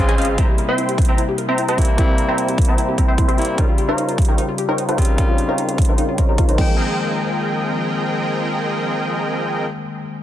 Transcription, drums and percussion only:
0.09 closed hi-hat medium
0.18 closed hi-hat soft
0.22 closed hi-hat medium
0.25 closed hi-hat medium
0.38 kick loud
0.38 closed hi-hat medium
0.58 closed hi-hat medium
0.78 closed hi-hat medium
0.89 closed hi-hat medium
0.98 kick loud
0.98 closed hi-hat soft
1.02 closed hi-hat medium
1.05 closed hi-hat medium
1.18 closed hi-hat medium
1.38 closed hi-hat medium
1.58 closed hi-hat medium
1.68 closed hi-hat medium
1.78 kick medium
1.78 closed hi-hat soft
1.81 closed hi-hat medium
1.85 closed hi-hat medium
1.98 kick loud
1.98 closed hi-hat medium
2.18 closed hi-hat medium
2.38 closed hi-hat medium
2.48 closed hi-hat medium
2.58 kick loud
2.58 closed hi-hat soft
2.62 closed hi-hat medium
2.65 closed hi-hat medium
2.78 closed hi-hat medium
2.98 kick medium
2.98 closed hi-hat medium
3.18 kick medium
3.18 closed hi-hat medium
3.29 closed hi-hat medium
3.38 closed hi-hat soft
3.42 closed hi-hat medium
3.45 closed hi-hat medium
3.58 kick loud
3.58 closed hi-hat medium
3.78 closed hi-hat medium
3.98 closed hi-hat medium
4.09 closed hi-hat medium
4.18 kick loud
4.18 closed hi-hat soft
4.22 closed hi-hat medium
4.25 closed hi-hat medium
4.38 closed hi-hat medium
4.58 closed hi-hat medium
4.78 closed hi-hat medium
4.89 closed hi-hat medium
4.98 kick medium
4.98 closed hi-hat soft
5.02 closed hi-hat medium
5.05 closed hi-hat medium
5.18 kick loud
5.18 closed hi-hat medium
5.38 closed hi-hat medium
5.58 closed hi-hat medium
5.69 closed hi-hat medium
5.78 kick medium
5.78 closed hi-hat soft
5.82 closed hi-hat medium
5.85 closed hi-hat medium
5.98 closed hi-hat medium
6.18 kick medium
6.18 closed hi-hat medium
6.38 kick medium
6.38 closed hi-hat medium
6.49 closed hi-hat medium
6.58 kick loud
6.58 crash medium

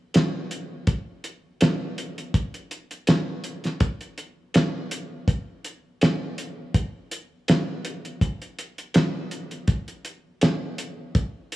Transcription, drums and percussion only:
0.14 snare loud
0.14 closed hi-hat medium
0.51 closed hi-hat medium
0.87 kick loud
0.87 closed hi-hat medium
1.24 closed hi-hat medium
1.61 snare loud
1.61 closed hi-hat medium
1.98 closed hi-hat medium
2.18 closed hi-hat soft
2.34 kick loud
2.34 closed hi-hat medium
2.54 closed hi-hat soft
2.71 closed hi-hat medium
2.91 closed hi-hat soft
3.07 snare loud
3.07 closed hi-hat medium
3.44 closed hi-hat medium
3.64 snare soft
3.64 closed hi-hat soft
3.80 kick loud
3.80 closed hi-hat medium
4.01 closed hi-hat soft
4.18 closed hi-hat medium
4.54 snare loud
4.54 closed hi-hat medium
4.91 closed hi-hat medium
5.28 kick loud
5.28 closed hi-hat medium
5.64 closed hi-hat medium
6.01 snare loud
6.01 closed hi-hat medium
6.38 closed hi-hat medium
6.74 kick loud
6.74 closed hi-hat loud
7.11 closed hi-hat medium
7.48 snare loud
7.48 closed hi-hat medium
7.85 closed hi-hat medium
8.05 closed hi-hat soft
8.21 kick loud
8.21 closed hi-hat medium
8.42 closed hi-hat soft
8.59 closed hi-hat medium
8.78 closed hi-hat soft
8.94 snare loud
8.94 closed hi-hat medium
9.31 closed hi-hat medium
9.51 closed hi-hat soft
9.68 kick loud
9.68 closed hi-hat medium
9.88 closed hi-hat soft
10.05 closed hi-hat medium
10.41 snare loud
10.41 closed hi-hat medium
10.78 closed hi-hat medium
11.15 kick loud
11.15 closed hi-hat medium
11.52 closed hi-hat medium

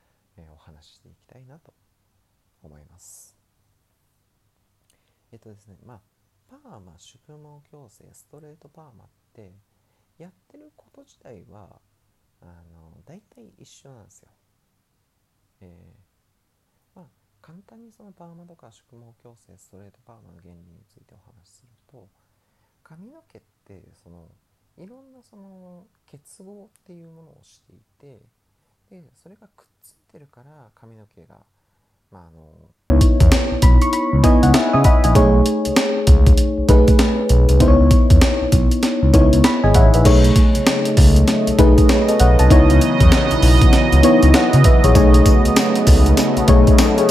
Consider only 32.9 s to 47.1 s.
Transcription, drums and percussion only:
33.01 kick medium
33.01 closed hi-hat medium
33.20 kick loud
33.20 closed hi-hat medium
33.32 snare loud
33.32 closed hi-hat medium
33.62 kick loud
33.62 closed hi-hat medium
33.82 closed hi-hat soft
33.93 closed hi-hat medium
34.24 kick loud
34.24 closed hi-hat medium
34.43 closed hi-hat medium
34.54 snare loud
34.54 closed hi-hat medium
34.84 kick loud
34.84 closed hi-hat medium
35.04 closed hi-hat medium
35.15 kick loud
35.15 closed hi-hat medium
35.46 closed hi-hat medium
35.65 closed hi-hat medium
35.76 snare loud
35.76 closed hi-hat medium
36.07 kick medium
36.07 closed hi-hat medium
36.26 kick medium
36.26 closed hi-hat soft
36.38 closed hi-hat medium
36.69 kick loud
36.69 closed hi-hat medium
36.88 kick medium
36.88 closed hi-hat medium
36.99 snare loud
36.99 closed hi-hat medium
37.29 closed hi-hat medium
37.49 closed hi-hat medium
37.60 kick loud
37.60 closed hi-hat medium
37.91 kick medium
37.91 closed hi-hat medium
38.10 kick loud
38.10 closed hi-hat medium
38.21 snare loud
38.21 closed hi-hat medium
38.52 kick medium
38.52 closed hi-hat medium
38.71 closed hi-hat soft
38.83 snare medium
38.83 closed hi-hat medium
39.14 kick loud
39.14 closed hi-hat medium
39.33 closed hi-hat medium
39.44 snare loud
39.44 closed hi-hat medium
39.74 kick loud
39.74 closed hi-hat medium
39.94 closed hi-hat medium
40.05 kick loud
40.05 closed hi-hat medium
40.05 crash medium
40.24 closed hi-hat medium
40.36 kick medium
40.36 closed hi-hat medium
40.55 closed hi-hat medium
40.67 snare loud
40.67 closed hi-hat medium
40.85 closed hi-hat soft
40.97 kick loud
40.97 open hi-hat medium
41.16 closed hi-hat medium
41.28 snare medium
41.28 closed hi-hat medium
41.47 closed hi-hat medium
41.59 kick loud
41.59 closed hi-hat medium
41.78 kick medium
41.78 closed hi-hat medium
41.89 snare loud
41.89 closed hi-hat medium
42.08 closed hi-hat medium
42.20 closed hi-hat medium
42.39 closed hi-hat medium
42.50 kick loud
42.50 closed hi-hat medium
42.70 closed hi-hat medium
42.81 closed hi-hat medium
43.00 kick loud
43.00 closed hi-hat medium
43.12 snare loud
43.12 closed hi-hat medium
43.31 closed hi-hat medium
43.42 open hi-hat medium
43.61 kick loud
43.61 closed hi-hat medium
43.73 snare medium
43.73 closed hi-hat medium
43.92 closed hi-hat medium
44.03 closed hi-hat medium
44.23 closed hi-hat medium
44.34 snare loud
44.34 closed hi-hat medium
44.53 closed hi-hat medium
44.64 kick loud
44.64 closed hi-hat medium
44.84 closed hi-hat medium
44.95 kick loud
44.95 closed hi-hat medium
44.95 tambourine medium
45.14 closed hi-hat medium
45.26 kick medium
45.26 closed hi-hat medium
45.26 tambourine medium
45.45 closed hi-hat medium
45.56 snare loud
45.56 closed hi-hat medium
45.56 tambourine medium
45.75 closed hi-hat soft
45.87 kick loud
45.87 open hi-hat medium
45.87 tambourine medium
46.06 closed hi-hat medium
46.17 snare medium
46.17 closed hi-hat medium
46.17 tambourine medium
46.37 closed hi-hat medium
46.48 kick loud
46.48 closed hi-hat medium
46.67 kick loud
46.67 closed hi-hat medium
46.78 snare loud
46.78 closed hi-hat medium
46.78 tambourine loud
46.98 closed hi-hat medium

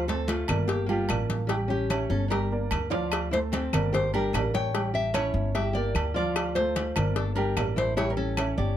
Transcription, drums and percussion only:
0.09 cowbell medium
0.09 high conga soft
0.28 cowbell medium
0.28 high conga loud
0.28 low agogo medium
0.48 cowbell medium
0.48 high conga soft
0.48 low conga medium
0.48 low agogo loud
0.48 claves medium
0.69 cowbell loud
0.89 high conga soft
0.89 low agogo medium
1.09 cowbell medium
1.09 high conga medium
1.09 low agogo loud
1.09 claves medium
1.30 cowbell medium
1.30 high conga medium
1.49 cowbell loud
1.49 high conga soft
1.49 low agogo medium
1.70 high conga soft
1.90 cowbell medium
1.90 high conga medium
1.90 low agogo loud
1.90 claves medium
2.11 high conga soft
2.31 cowbell loud
2.31 high conga soft
2.31 low agogo medium
2.52 high conga soft
2.71 cowbell medium
2.71 high conga medium
2.71 low agogo loud
2.71 claves medium
2.92 high timbale medium
3.12 cowbell loud
3.12 high conga soft
3.12 low agogo loud
3.12 claves medium
3.33 cowbell medium
3.33 high conga soft
3.53 cowbell medium
3.53 high conga loud
3.53 low agogo medium
3.73 cowbell medium
3.73 high conga soft
3.73 low conga medium
3.73 low agogo loud
3.73 claves medium
3.94 cowbell loud
3.94 high conga soft
3.94 low conga medium
4.14 low agogo medium
4.34 cowbell medium
4.34 high conga medium
4.34 low timbale medium
4.34 low agogo loud
4.34 claves medium
4.54 cowbell medium
4.54 high conga medium
4.75 cowbell loud
4.75 high conga soft
4.75 low agogo medium
4.95 high conga soft
5.14 cowbell medium
5.14 high conga medium
5.14 low agogo loud
5.14 claves medium
5.35 high conga soft
5.55 cowbell loud
5.55 high conga soft
5.55 low agogo medium
5.75 high conga soft
5.95 cowbell medium
5.95 high conga medium
5.95 low agogo loud
5.95 claves medium
6.16 high conga medium
6.36 cowbell loud
6.36 high conga soft
6.36 low agogo loud
6.36 claves medium
6.56 cowbell medium
6.56 high conga soft
6.76 cowbell medium
6.76 high conga medium
6.76 low agogo medium
6.96 cowbell medium
6.96 high conga soft
6.96 low conga medium
6.96 low agogo loud
6.96 claves medium
7.16 cowbell loud
7.16 high conga soft
7.37 high conga soft
7.37 low agogo medium
7.57 cowbell medium
7.57 high conga medium
7.57 low timbale medium
7.57 low agogo loud
7.57 claves medium
7.77 cowbell medium
7.77 high conga medium
7.97 cowbell loud
7.97 high conga soft
7.97 low agogo medium
8.18 high conga soft
8.37 cowbell medium
8.37 high conga loud
8.37 low agogo loud
8.37 claves medium
8.57 high conga soft

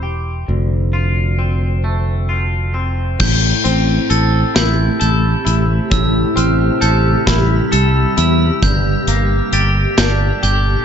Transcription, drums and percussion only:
3.20 kick medium
3.20 crash medium
3.65 closed hi-hat medium
4.10 closed hi-hat medium
4.56 snare medium
4.56 closed hi-hat medium
5.01 closed hi-hat medium
5.46 closed hi-hat medium
5.91 kick medium
5.91 closed hi-hat medium
6.37 closed hi-hat medium
6.82 closed hi-hat medium
7.27 kick medium
7.27 snare medium
7.27 closed hi-hat medium
7.73 closed hi-hat medium
8.18 closed hi-hat medium
8.63 kick medium
8.63 closed hi-hat medium
9.07 closed hi-hat medium
9.53 closed hi-hat medium
9.98 snare medium
9.98 closed hi-hat medium
10.43 closed hi-hat medium

